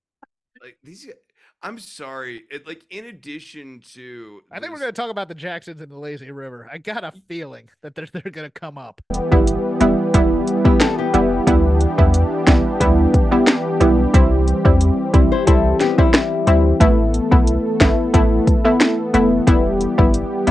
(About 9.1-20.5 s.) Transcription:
Already playing: analog synth pad E3 G3 B3 G4
9.14 closed hi-hat
9.32 sub bass G1, synth pluck G3 B3 E4, kick
9.47 closed hi-hat
9.80 sub bass E1, synth pluck G3 B3 E4, closed hi-hat
10.14 sub bass E1, synth pluck G3 B3 E4, kick, closed hi-hat
10.47 closed hi-hat
10.65 synth pluck G3 B3 E4, nylon-string guitar B3 G4, kick
10.81 nylon-string guitar A4, finger snap, snare, closed hi-hat
10.98 nylon-string guitar B3 G4
11.14 sub bass F1, synth pluck G3 B3 E4, closed hi-hat
11.47 sub bass D2, synth pluck G3 B3 E4, analog synth pad D4, kick, closed hi-hat
11.81 closed hi-hat
11.98 sub bass E2, synth pluck G3 B3 E4, kick
12.14 closed hi-hat
12.47 sub bass C2, synth pluck G3 B3 E4, finger snap, kick, snare, closed hi-hat
12.80 sub bass D2, synth pluck G3 B3 E4, kick, closed hi-hat
13.14 kick, closed hi-hat
13.31 synth pluck G3 B3 E4
13.47 finger snap, snare, closed hi-hat
13.80 sub bass B1, synth pluck G3 B3 E4, closed hi-hat
14.14 sub bass C2, synth pluck G3 C4 E4, analog synth pad G3 C4, kick, closed hi-hat
14.48 closed hi-hat
14.65 sub bass E2, synth pluck G3 C4 E4, kick
14.81 closed hi-hat
15.14 sub bass C2, synth pluck G3 C4 E4, kick, closed hi-hat
15.32 nylon-string guitar E4 C5
15.47 sub bass C2, synth pluck G3 C4 E4, nylon-string guitar C4 A4, kick, closed hi-hat
15.80 nylon-string guitar B3 G4, snare, closed hi-hat
15.98 synth pluck G3 C4 E4, nylon-string guitar G3 E4, kick
16.14 finger snap, cross-stick, snare, closed hi-hat
16.47 sub bass D2, synth pluck G3 C4 E4, closed hi-hat
16.80 sub bass A1, synth pluck A3 B3 E4, analog synth pad A3 B3 A4, kick, closed hi-hat
17.14 closed hi-hat
17.31 sub bass B1, synth pluck A3 B3 E4, kick
17.47 closed hi-hat
17.80 sub bass G1, synth pluck A3 B3 E4, finger snap, kick, snare, closed hi-hat
18.14 sub bass A1, synth pluck A3 B3 E4, kick, closed hi-hat
18.47 kick, closed hi-hat
18.65 synth pluck A3 B3 E4
18.81 finger snap, snare, closed hi-hat
19.14 sub bass F1, synth pluck A3 B3 E4, closed hi-hat
19.47 sub bass E1, synth pluck G3 B3 E4, analog synth pad G3 G4, kick, closed hi-hat
19.81 closed hi-hat
19.98 sub bass G1, synth pluck G3 B3 E4, kick
20.14 closed hi-hat
20.47 sub bass E1, synth pluck G3 B3 E4, closed hi-hat

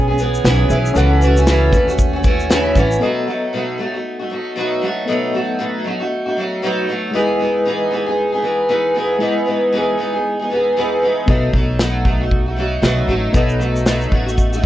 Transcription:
Already playing: upright bass B1, reed electric piano C#4 G#4 E5
0.08 steel-string acoustic guitar B3 C#4 G#4
0.18 steel-string acoustic guitar E3 B3 C#4 G#4, shaker
0.34 shaker
0.44 upright bass B1, steel-string acoustic guitar B2 E3 B3 C#4 G#4, snare, shaker
0.69 upright bass B1, steel-string acoustic guitar E3 B3 C#4 G#4, reed electric piano C#4 G#4 E5, shaker
0.86 shaker
0.94 upright bass C#2, steel-string acoustic guitar C#3 E3 A3 C#4 F#4, reed electric piano C#4 A4 F#5, shaker
1.21 steel-string acoustic guitar E3 A3 C#4 F#4, shaker
1.36 steel-string acoustic guitar A3 C#4 F#4, shaker
1.46 steel-string acoustic guitar C#3 E3 A3 C#4 F#4, snare, shaker
1.72 upright bass D#2, steel-string acoustic guitar E3 A3 C#4 F#4, kick, shaker
1.87 steel-string acoustic guitar A3 C#4 F#4, shaker
1.99 kick, shaker
2.13 steel-string acoustic guitar A3 C#4 F#4
2.24 steel-string acoustic guitar E3 A3 C#4 F#4, kick, shaker
2.40 shaker
2.50 steel-string acoustic guitar C#3 E3 A3 C#4 F#4, snare, shaker
2.75 upright bass A1, steel-string acoustic guitar E3 A3 C#4 F#4, kick, shaker
2.92 shaker
2.99 steel-string acoustic guitar B2 F#3 A3 D#4, reed electric piano B3 A4 D#5
3.03 steel-string acoustic guitar F#4
3.27 steel-string acoustic guitar F#3 A3 D#4 F#4
3.53 steel-string acoustic guitar B2 F#3 A3 D#4 F#4
3.78 steel-string acoustic guitar F#3 A3 D#4 F#4
3.94 steel-string acoustic guitar A3 D#4 F#4
4.20 steel-string acoustic guitar A3 D#4 F#4
4.30 steel-string acoustic guitar F#3 A3 D#4 F#4
4.56 steel-string acoustic guitar B2 F#3 A3 D#4 F#4
4.81 steel-string acoustic guitar F#3 A3 D#4 F#4
5.05 steel-string acoustic guitar B2 F#3 A3 D#4, reed electric piano B3 A4 D#5
5.10 steel-string acoustic guitar F#4
5.33 steel-string acoustic guitar F#3 A3 D#4 F#4
5.59 steel-string acoustic guitar B2 F#3 A3 D#4 F#4
5.84 steel-string acoustic guitar F#3 A3 D#4 F#4
6.00 steel-string acoustic guitar A3 D#4 F#4
6.26 steel-string acoustic guitar A3 D#4 F#4
6.37 steel-string acoustic guitar F#3 A3 D#4 F#4
6.62 steel-string acoustic guitar B2 F#3 A3 D#4 F#4
6.88 steel-string acoustic guitar F#3 A3 D#4 F#4
7.11 steel-string acoustic guitar E3 B3 D#4, reed electric piano G#3 E4
7.16 steel-string acoustic guitar G#4, reed electric piano D#5
7.40 steel-string acoustic guitar E3 B3 D#4 G#4
7.66 steel-string acoustic guitar E3 B3 D#4 G#4
7.91 steel-string acoustic guitar E3 B3 D#4 G#4
8.06 steel-string acoustic guitar B3 D#4 G#4
8.32 steel-string acoustic guitar B3 D#4 G#4
8.42 steel-string acoustic guitar E3 B3 D#4 G#4
8.69 steel-string acoustic guitar E3 B3 D#4 G#4
8.94 steel-string acoustic guitar E3 B3 D#4 G#4
9.19 steel-string acoustic guitar E3 B3 D#4 G#4, reed electric piano G#3 E4 D#5
9.46 steel-string acoustic guitar E3 B3 D#4 G#4
9.72 steel-string acoustic guitar E3 B3 D#4 G#4
9.98 steel-string acoustic guitar E3 B3 D#4 G#4
10.13 steel-string acoustic guitar B3 D#4 G#4
10.40 steel-string acoustic guitar B3 D#4 G#4
10.50 steel-string acoustic guitar E3 B3 D#4 G#4
10.76 steel-string acoustic guitar E3 B3 D#4 G#4
11.02 steel-string acoustic guitar E3 B3 D#4 G#4
11.26 upright bass B1, steel-string acoustic guitar B2 F#3 A3 D#4 F#4, reed electric piano B3 A4 D#5, kick
11.53 upright bass B1, steel-string acoustic guitar F#3 A3 D#4 F#4, kick
11.79 steel-string acoustic guitar B2 F#3 A3 D#4 F#4, snare
12.05 steel-string acoustic guitar F#3 A3 D#4 F#4, kick
12.21 steel-string acoustic guitar A3 D#4 F#4
12.31 kick
12.46 steel-string acoustic guitar A3 D#4 F#4
12.56 steel-string acoustic guitar F#3 A3 D#4 F#4
12.82 upright bass B1, steel-string acoustic guitar B2 F#3 A3 D#4 F#4, snare
13.08 upright bass A1, steel-string acoustic guitar F#3 A3 D#4 F#4
13.33 upright bass B1, steel-string acoustic guitar B2 F#3 A3 D#4 F#4, reed electric piano B3 A4 D#5, kick, shaker
13.50 shaker
13.59 steel-string acoustic guitar F#3 A3 D#4 F#4, shaker
13.76 shaker
13.86 steel-string acoustic guitar B2 F#3 A3 D#4 F#4, snare, shaker
14.01 shaker
14.11 upright bass A1, steel-string acoustic guitar F#3 A3 D#4 F#4, kick
14.26 steel-string acoustic guitar A3 D#4 F#4, shaker
14.38 kick, shaker
14.52 steel-string acoustic guitar A3 D#4 F#4, shaker
14.62 steel-string acoustic guitar F#3

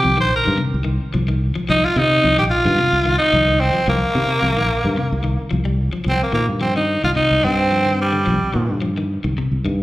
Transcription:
Already playing: tenor saxophone G4
0.03 fingered electric bass C2, clean electric guitar F3
0.17 fingered electric bass A#1, clean electric guitar D#3, tenor saxophone C5
0.36 tenor saxophone A#4
0.45 fingered electric bass G2, clean electric guitar D#3
0.58 clean electric guitar C3
0.74 fingered electric bass C2
0.84 clean electric guitar D#3
1.14 fingered electric bass C2, clean electric guitar F3
1.28 clean electric guitar D#3
1.55 clean electric guitar F3, muted fingered electric bass stroke
1.69 fingered electric bass C2, clean electric guitar F3, tenor saxophone D#4
1.85 tenor saxophone F4
1.96 fingered electric bass C3, clean electric guitar D#3, tenor saxophone D#4
2.24 fingered electric bass C2, clean electric guitar F3
2.38 fingered electric bass A#1, clean electric guitar D#3, tenor saxophone G4
2.50 tenor saxophone F4
2.65 fingered electric bass G2, clean electric guitar D#3
2.79 clean electric guitar C3
2.93 fingered electric bass C2
3.06 clean electric guitar D#3
3.18 tenor saxophone D#4
3.33 fingered electric bass C2, clean electric guitar F3
3.48 clean electric guitar D#3
3.60 tenor saxophone C4
3.73 clean electric guitar F3, muted fingered electric bass stroke
3.87 fingered electric bass C2, clean electric guitar F3, tenor saxophone A#3
4.15 fingered electric bass C3, clean electric guitar D#3
4.42 fingered electric bass C2, clean electric guitar F3
4.57 fingered electric bass A#1, clean electric guitar D#3
4.84 fingered electric bass G2, clean electric guitar D#3
4.97 clean electric guitar C3
5.12 fingered electric bass C2
5.24 clean electric guitar D#3
5.51 fingered electric bass C2, clean electric guitar F3
5.65 clean electric guitar G3
5.93 clean electric guitar F3, muted fingered electric bass stroke
6.04 fingered electric bass C2, clean electric guitar F3
6.09 tenor saxophone C4
6.23 tenor saxophone A#3
6.32 fingered electric bass A#2, clean electric guitar D#3, tenor saxophone A#3
6.48 fingered electric bass G2
6.61 clean electric guitar F3, tenor saxophone C4
6.76 clean electric guitar D#3, tenor saxophone D#4
7.04 fingered electric bass C2, clean electric guitar D#3, tenor saxophone F4
7.15 clean electric guitar C3, tenor saxophone D#4
7.31 fingered electric bass C2
7.44 fingered electric bass G2, tenor saxophone C4
7.71 clean electric guitar F3
7.86 clean electric guitar D#3
8.01 tenor saxophone G3
8.12 clean electric guitar D3
8.26 fingered electric bass C2, clean electric guitar F3
8.54 fingered electric bass A#2, clean electric guitar D#3
8.69 fingered electric bass G2
8.82 clean electric guitar F3
8.98 clean electric guitar D#3
9.24 fingered electric bass C2, clean electric guitar D#3
9.38 clean electric guitar C3
9.52 fingered electric bass C2
9.65 fingered electric bass G2, clean electric guitar D#3

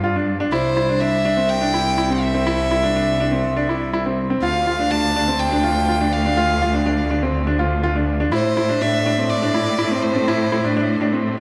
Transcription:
Already playing: cello section G2
0.04 upright piano F4
0.16 upright piano D4
0.40 upright piano D4
0.52 cello section C2, upright piano E4, violin C5
0.77 upright piano E4
0.89 upright piano D4
1.00 upright piano D4, violin E5
1.25 upright piano D4
1.37 upright piano C4
1.49 violin G5
1.61 upright piano D4
1.74 upright piano E4
1.98 upright piano E4
2.10 upright piano C4
2.22 violin E5
2.35 upright piano C4
2.47 upright piano E4
2.71 upright piano E4
2.83 upright piano D4
2.96 upright piano D4
3.20 upright piano D4
3.32 upright piano C4
3.57 upright piano D4
3.69 upright piano E4
3.93 upright piano E4
4.06 upright piano C4
4.30 upright piano C4
4.42 cello section D2, upright piano F4, violin F5
4.67 upright piano F4
4.79 upright piano D4
4.91 upright piano D4, violin A5
5.16 upright piano D4
5.28 upright piano C4
5.40 violin G5
5.52 upright piano D4
5.64 upright piano F4
5.88 upright piano F4
6.01 upright piano D4
6.12 violin F5
6.25 upright piano D4
6.37 upright piano F4
6.62 upright piano F4
6.74 upright piano D4
6.86 upright piano D4
7.10 upright piano D4
7.23 upright piano C4
7.47 upright piano D4
7.59 upright piano F4
7.83 upright piano F4
7.96 upright piano D4
8.20 upright piano D4
8.32 cello section A2, upright piano E4, violin C5
8.57 upright piano E4
8.69 upright piano D4
8.81 upright piano D4, violin E5
9.06 upright piano D4
9.18 upright piano C4
9.30 violin D5
9.42 upright piano D4
9.54 upright piano E4
9.79 upright piano E4
9.91 upright piano C4
10.03 violin C5
10.16 upright piano C4
10.28 upright piano E4
10.52 upright piano E4
10.65 upright piano D4
10.77 upright piano D4
11.01 upright piano D4
11.13 upright piano C4

